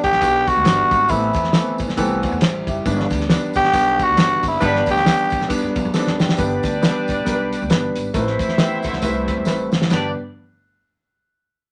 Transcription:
Already playing: grand piano B3 D4 G4
0.04 upright bass G1, tenor saxophone G4, kick, ride, tambourine
0.12 upright bass B1, snare
0.21 upright bass B1, grand piano B3 D4 F#4, kick, ride, tambourine
0.27 grand piano G4
0.47 tenor saxophone F#4, kick, ride, tambourine
0.56 upright bass D2
0.64 upright bass G1, grand piano B3 D4 F#4, snare, ride, tambourine
0.71 grand piano G3
0.91 upright bass G#1, kick, ride, tambourine
1.09 upright bass A1, grand piano E3 A3 B3 C4 A4, tenor saxophone E4, kick, ride, tambourine
1.33 upright bass E2, kick, ride, tambourine
1.44 snare
1.53 grand piano E3 A3 B3 C4 A4, snare, ride, tambourine
1.78 upright bass A1, kick, ride, tambourine
1.88 upright bass C2, snare
1.97 upright bass C2, grand piano E3 A3 B3 C4 A4, clean electric guitar B3 G4, kick, ride, tambourine
2.23 clean electric guitar A3 F#4, kick, ride, tambourine
2.32 upright bass E2
2.40 upright bass A1, clean electric guitar G3 E4, grand piano E4 C5, snare, ride, tambourine
2.67 upright bass F#1, grand piano G4 E5, kick, ride, tambourine
2.85 upright bass G1, grand piano G3 B3 D4, kick, ride, tambourine
3.00 snare
3.10 upright bass D2, kick, ride, tambourine
3.20 snare
3.29 grand piano G3 B3 D4, snare, ride, tambourine
3.53 upright bass G1, tenor saxophone G4, kick, ride, tambourine
3.64 upright bass B1, snare
3.72 upright bass B1, grand piano G3 B3 D4, kick, ride, tambourine
3.99 kick, ride, tambourine
4.03 tenor saxophone F#4
4.09 upright bass D2
4.16 upright bass G1, grand piano G3 B3 C#4, snare, ride, tambourine
4.22 grand piano D4
4.43 upright bass F#1, kick, open hi-hat, ride, tambourine
4.48 tenor saxophone E4
4.59 upright bass G1, grand piano G3 B3 D4, horn section B3 D4 G4 B4, kick, hi-hat pedal, ride, tambourine
4.65 tenor saxophone D4
4.75 snare
4.86 upright bass D2, kick, ride, tambourine
4.91 tenor saxophone G4
4.97 snare
5.04 grand piano G3 B3 D4, snare, ride, tambourine
5.30 upright bass G1, kick, ride, tambourine
5.41 upright bass B1, snare
5.48 grand piano G3 B3 D4, kick, ride, tambourine
5.63 upright bass G2
5.76 upright bass B2, clean electric guitar F#3 D4, kick, ride, tambourine
5.85 upright bass E2
5.94 grand piano G3 B3 C4, clean electric guitar A4, muted upright bass stroke, snare, tambourine
5.99 grand piano D4
6.07 upright bass F#2, snare
6.19 upright bass G2, clean electric guitar B3 G4, snare, tambourine
6.29 snare
6.37 upright bass G1, grand piano G3 B3 D4 B4, horn section D4 G4 B4 D5, kick, closed hi-hat, tambourine
6.63 upright bass D2, kick, closed hi-hat, tambourine
6.82 grand piano G3 B3 D4 B4, snare, closed hi-hat, tambourine
7.08 upright bass G1, kick, closed hi-hat, tambourine
7.18 upright bass B1
7.25 upright bass B1, grand piano G3 B3 D4 A#4, kick, closed hi-hat, tambourine
7.31 grand piano B4
7.53 closed hi-hat, tambourine
7.62 upright bass D2
7.70 upright bass G1, grand piano G3 B3 D4 B4, snare, closed hi-hat, tambourine
7.96 upright bass G#1, closed hi-hat, tambourine
8.14 upright bass A1, grand piano A3 C4 E4 A#4, horn section E4 C5 E5, kick, closed hi-hat, tambourine
8.20 grand piano B4
8.27 snare
8.39 upright bass E2, kick, closed hi-hat, tambourine
8.48 snare
8.58 grand piano A3 C4 E4 B4, clean electric guitar B3 G4, snare, closed hi-hat, tambourine
8.82 upright bass A1, clean electric guitar A3 F#4, kick, closed hi-hat, tambourine
8.93 upright bass C2, snare
9.02 upright bass C2, clean electric guitar G3 E4, grand piano A3 C4 E4 B4, kick, closed hi-hat, tambourine
9.28 kick, closed hi-hat, tambourine
9.37 upright bass E2
9.45 upright bass A1, grand piano A3 C4 E4 B4, snare, tambourine
9.72 upright bass F#1, snare, tambourine
9.82 snare
9.90 upright bass G1, grand piano G3 B3 D4 B4, horn section B3 D4 G4 D5, snare, ride bell, tambourine

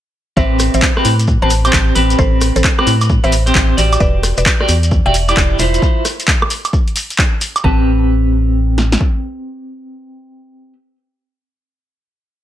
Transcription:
0.37 fm bass A1, clean electric guitar C4 G4 B4, synth pluck C5 E5, kick, shekere
0.59 cross-stick, open hi-hat, shekere
0.74 fm bass A1, synth pluck C5 E5, closed hi-hat, shekere
0.82 kick, clap, closed hi-hat
0.97 clean electric guitar C4 G4 B4, cross-stick
1.05 fm bass A2, open hi-hat, shekere
1.19 closed hi-hat, shekere
1.28 kick, shekere
1.42 fm bass A1, clean electric guitar C4 G4 B4, synth pluck C5 A5
1.50 open hi-hat, shekere
1.65 clean electric guitar C4 G4 C5, closed hi-hat, high woodblock, shekere
1.73 fm bass A1, kick, clap, shekere
1.95 fm bass A1, clean electric guitar C4 G4 B4, open hi-hat, shekere
2.10 closed hi-hat, shekere
2.18 fm bass A1, synth pluck A4 C5, kick, shekere
2.41 cross-stick, open hi-hat, shekere
2.56 fm bass A1, synth pluck A4 C5, closed hi-hat, shekere
2.64 kick, clap, closed hi-hat, shekere
2.78 clean electric guitar C4 G4 B4, cross-stick, high woodblock
2.87 fm bass A2, open hi-hat, shekere
3.01 closed hi-hat, high woodblock, shekere
3.09 kick, shekere
3.24 fm bass A1, clean electric guitar C4 G4 B4, synth pluck C5 E5, closed hi-hat
3.32 open hi-hat, shekere
3.46 clean electric guitar C4 G4 C5, closed hi-hat, shekere
3.54 fm bass A1, kick, clap, shekere
3.77 fm bass A1, clean electric guitar F#4 G4 D5, open hi-hat, shekere
3.93 closed hi-hat, high woodblock, shekere
4.00 fm bass E1, synth pluck B4 D5, kick
4.23 cross-stick, open hi-hat, shekere
4.37 fm bass E1, synth pluck B4 D5, closed hi-hat, shekere
4.46 kick, clap, closed hi-hat, shekere
4.60 clean electric guitar F#4 G4 D5, cross-stick
4.68 fm bass E2, open hi-hat, shekere
4.83 closed hi-hat, shekere
4.91 kick, shekere
5.06 fm bass E1, clean electric guitar F#4 G4 D5, synth pluck E5 G5
5.14 open hi-hat, shekere
5.28 clean electric guitar E4 G4 D5, closed hi-hat, high woodblock, shekere
5.37 fm bass E1, kick, clap, shekere
5.59 fm bass E1, clean electric guitar E4 F4 C5, open hi-hat, shekere
5.74 closed hi-hat, shekere
5.82 kick, shekere
6.05 cross-stick, open hi-hat, shekere
6.20 closed hi-hat, shekere
6.28 kick, clap, closed hi-hat, shekere
6.42 cross-stick, high woodblock
6.50 open hi-hat, shekere
6.65 closed hi-hat, high woodblock, shekere
6.73 kick, shekere
6.88 closed hi-hat
6.96 open hi-hat, shekere
7.10 closed hi-hat, shekere
7.18 kick, clap, shekere
7.41 open hi-hat, shekere
7.56 closed hi-hat, high woodblock, shekere
7.64 fm bass A1, clean electric guitar C4 G4 B4, synth pluck A5, kick
8.78 snare
8.92 snare
9.01 kick

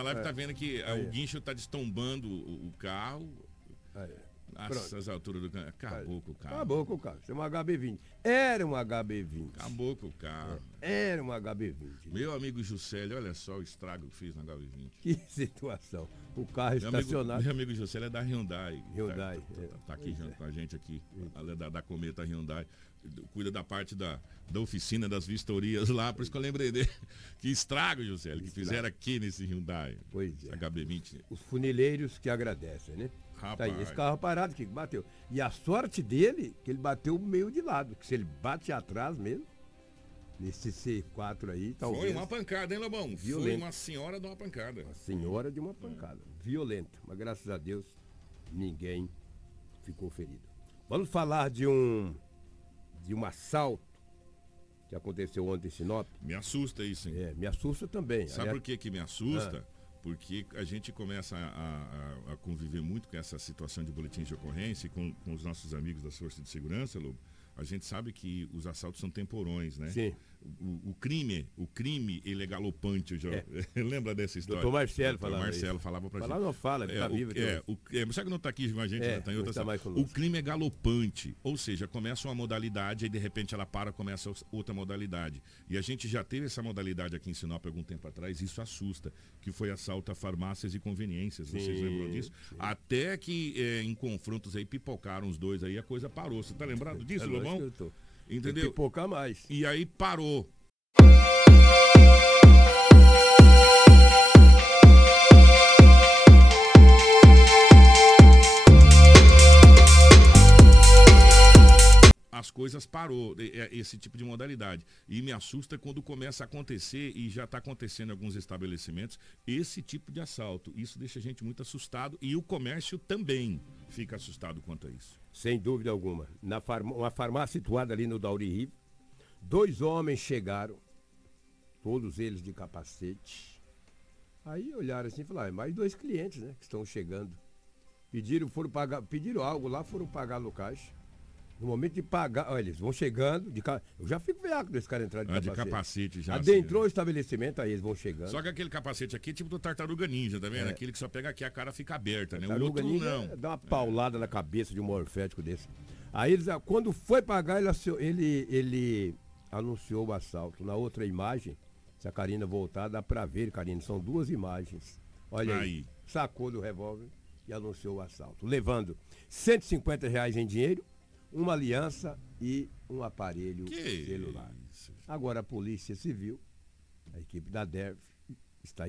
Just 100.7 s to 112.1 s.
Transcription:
100.99 violin section C5 F5 D6, kick
101.13 closed hi-hat
101.23 open hi-hat
101.37 closed hi-hat
101.47 kick, closed hi-hat
101.61 closed hi-hat
101.71 open hi-hat
101.85 closed hi-hat
101.95 kick, closed hi-hat
102.09 closed hi-hat
102.19 open hi-hat
102.33 open hi-hat
102.43 kick, closed hi-hat
102.57 closed hi-hat
102.67 violin section B4 G5 F6, open hi-hat
102.80 closed hi-hat
102.91 kick, closed hi-hat
103.05 closed hi-hat
103.15 open hi-hat
103.29 closed hi-hat
103.39 kick, closed hi-hat
103.53 closed hi-hat
103.63 open hi-hat
103.77 closed hi-hat
103.87 kick, closed hi-hat
104.01 closed hi-hat
104.11 open hi-hat
104.25 closed hi-hat
104.35 kick, closed hi-hat
104.49 closed hi-hat
104.59 violin section C5 F5 D6, open hi-hat
104.73 closed hi-hat
104.83 kick, closed hi-hat
104.97 closed hi-hat
105.07 open hi-hat
105.21 closed hi-hat
105.31 kick, closed hi-hat
105.45 closed hi-hat
105.55 open hi-hat
105.69 closed hi-hat
105.79 kick, closed hi-hat
105.93 closed hi-hat
106.03 open hi-hat
106.17 open hi-hat
106.27 kick, closed hi-hat
106.41 closed hi-hat
106.51 violin section A4 G5 C6, open hi-hat
106.65 closed hi-hat
106.75 kick, closed hi-hat
106.89 closed hi-hat
106.99 open hi-hat
107.13 closed hi-hat
107.23 kick, closed hi-hat
107.37 closed hi-hat
107.47 open hi-hat
107.61 closed hi-hat
107.71 kick, closed hi-hat
107.85 closed hi-hat
107.95 open hi-hat
108.09 closed hi-hat
108.19 kick, closed hi-hat
108.33 closed hi-hat
108.43 open hi-hat
108.57 closed hi-hat
108.67 fm bass D2, violin section C5 F5 D6, kick, closed hi-hat
108.81 closed hi-hat
108.91 open hi-hat
109.05 closed hi-hat
109.15 kick, snare, closed hi-hat
109.29 closed hi-hat
109.39 open hi-hat
109.53 closed hi-hat
109.63 kick, closed hi-hat
109.77 snare, closed hi-hat
109.87 open hi-hat
110.01 open hi-hat
110.11 kick, snare, closed hi-hat
110.25 closed hi-hat
110.35 fm bass G1, violin section B4 G5 F6, open hi-hat
110.49 closed hi-hat
110.59 kick, closed hi-hat
110.73 closed hi-hat
110.83 open hi-hat
110.97 closed hi-hat
111.07 kick, snare, closed hi-hat
111.21 closed hi-hat
111.31 open hi-hat
111.45 closed hi-hat
111.55 kick, closed hi-hat
111.69 closed hi-hat
111.79 open hi-hat
111.93 closed hi-hat
112.03 kick, snare, closed hi-hat

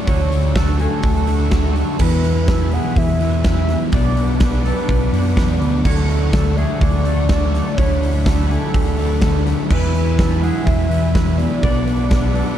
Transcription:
Already playing: accordion A3 F#5 C#6, clean electric guitar C#5
0.06 picked electric bass D2, overdriven electric guitar D3 A3 D4 F#4, soft synth lead C#5, clean electric guitar C#5, accordion E6, kick, open hi-hat
0.31 distorted electric guitar A3 D4, open hi-hat
0.54 overdriven electric guitar D3 A3 D4 F#4, clean electric guitar A4, kick, snare, open hi-hat
0.78 overdriven electric guitar A3 D4 F#4, soft synth lead A4, clean electric guitar G#5, open hi-hat
1.03 picked electric bass D2, kick, open hi-hat
1.27 overdriven electric guitar A3 D4 F#4, clean electric guitar A4, open hi-hat
1.50 overdriven electric guitar D3 A3 D4 F#4, clean electric guitar A4, kick, snare, open hi-hat
1.74 distorted electric guitar A3 D4, open hi-hat
1.98 distorted electric guitar E2 B2, picked electric bass E2, overdriven electric guitar E3 G#3 B3 E4, accordion B4 E5 G#5, soft synth lead B4, clean electric guitar B4, kick, crash
2.23 distorted electric guitar B2 E3, open hi-hat
2.46 distorted electric guitar E2 B2, overdriven electric guitar E3 G#3 B3, clean electric guitar A4, kick, snare, open hi-hat
2.51 overdriven electric guitar E4
2.71 overdriven electric guitar G#3 B3 E4, clean electric guitar G#4, soft synth lead F#5, open hi-hat
2.96 picked electric bass E2, soft synth lead E5, kick, open hi-hat
3.19 distorted electric guitar B2 E3, overdriven electric guitar G#3 B3 E4, clean electric guitar B4, open hi-hat
3.42 distorted electric guitar E2 B2, overdriven electric guitar E3 G#3 B3 E4, clean electric guitar B4, kick, snare, open hi-hat
3.46 soft synth lead E5
3.68 distorted electric guitar B2 E3, snare, open hi-hat
3.92 picked electric bass B1, overdriven electric guitar B2 F#3 B3 D4, accordion D4 F#5 D6, clean electric guitar D5, soft synth lead D5, kick, open hi-hat
4.16 distorted electric guitar F#3 B3, open hi-hat
4.40 overdriven electric guitar B2 F#3 B3 D4, clean electric guitar B4, kick, snare, open hi-hat
4.64 overdriven electric guitar F#3 B3 D4, clean electric guitar A4, soft synth lead B4, open hi-hat
4.89 picked electric bass B1, kick, open hi-hat
5.13 picked electric bass F#2, overdriven electric guitar F#3 B3 D4, clean electric guitar B4, open hi-hat
5.36 picked electric bass E2, overdriven electric guitar B2 F#3 B3 D4, clean electric guitar B4, kick, snare, open hi-hat
5.60 picked electric bass D2, distorted electric guitar F#3 B3, open hi-hat
5.84 picked electric bass D2, overdriven electric guitar D3 F#3 A3 D4, accordion A3 F#5 C#6, soft synth lead A4, clean electric guitar C#5, kick, crash
6.09 distorted electric guitar A3 D4, open hi-hat
6.33 overdriven electric guitar D3 F#3 A3 D4, clean electric guitar A4, kick, snare, open hi-hat
6.56 overdriven electric guitar F#3 A3 D4, clean electric guitar G#4, soft synth lead E5, open hi-hat
6.81 picked electric bass D2, soft synth lead D5, kick, open hi-hat
7.05 overdriven electric guitar F#3 A3 D4, clean electric guitar A4, open hi-hat
7.29 overdriven electric guitar D3 F#3 A3, clean electric guitar A4, soft synth lead D5, kick, snare, open hi-hat
7.33 overdriven electric guitar D4
7.53 distorted electric guitar A3 D4, soft synth lead D5, snare, open hi-hat
7.76 picked electric bass D2, overdriven electric guitar D3 F#3 A3 D4, soft synth lead C#5, clean electric guitar C#5, accordion B5, kick, open hi-hat
8.02 distorted electric guitar A3 D4, open hi-hat
8.25 overdriven electric guitar D3 F#3 A3 D4, clean electric guitar A4, kick, snare, open hi-hat
8.49 overdriven electric guitar F#3 A3 D4, soft synth lead A4, clean electric guitar G#5, open hi-hat
8.74 picked electric bass D2, kick, open hi-hat
8.98 overdriven electric guitar F#3 A3 D4, clean electric guitar A4, open hi-hat
9.21 overdriven electric guitar D3 F#3 A3 D4, clean electric guitar A4, kick, snare, open hi-hat
9.45 distorted electric guitar A3 D4, snare, open hi-hat
9.69 distorted electric guitar E2 B2, picked electric bass E2, overdriven electric guitar E3 G#3 B3 E4, clean electric guitar B4, soft synth lead B4, accordion B4 E5 G#5 E6, kick, crash
9.93 distorted electric guitar B2 E3, open hi-hat
10.17 distorted electric guitar E2 B2, overdriven electric guitar E3 G#3 B3 E4, clean electric guitar A4, kick, snare, open hi-hat
10.42 overdriven electric guitar G#3 B3 E4, clean electric guitar G#4, soft synth lead F#5, open hi-hat
10.66 picked electric bass E2, soft synth lead E5, kick, open hi-hat
10.89 distorted electric guitar B2 E3, overdriven electric guitar G#3 B3 E4, clean electric guitar B4, open hi-hat
11.14 distorted electric guitar E2 B2, overdriven electric guitar E3 G#3 B3 E4, clean electric guitar B4, kick, snare, open hi-hat
11.38 distorted electric guitar B2 E3, soft synth lead D5, open hi-hat
11.62 picked electric bass B1, overdriven electric guitar B2 F#3 B3 D4, accordion D4 F#5 D6, clean electric guitar D5, kick, open hi-hat
11.87 distorted electric guitar F#3 B3, open hi-hat
12.10 overdriven electric guitar B2 F#3 B3 D4, clean electric guitar B4, kick, snare, open hi-hat
12.34 overdriven electric guitar F#3 B3 D4, clean electric guitar A4, open hi-hat

